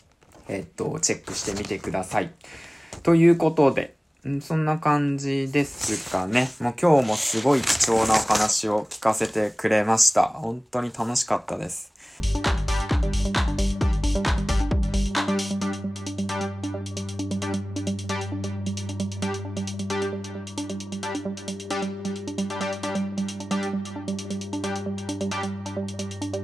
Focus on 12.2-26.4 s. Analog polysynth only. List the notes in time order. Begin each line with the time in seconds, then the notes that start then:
12.68 G3 D4 G4
13.81 G3 D4 G4
14.49 G3 D4 G4
15.28 G3 D4 G4
15.61 G3 D4 G4
16.29 G3 D4 G4
17.42 G3 D4 G4
18.09 G3 D4 G4
19.22 G3 D4 G4
19.90 G3 D4 G4
21.03 G3 D4 G4
21.71 G3 D4 G4
22.50 G3 D4 G4
22.61 G3 D4 G4
22.83 G3 D4 G4
23.51 G3 D4 G4
24.64 G3 D4 G4
25.31 G3 D4 G4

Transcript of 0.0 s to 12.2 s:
えっ、と、チェックしてみてください。ということで、そんな感じですかね。もう今日もすごい貴重なお話を聞かせてくれました。本当に楽しかったです。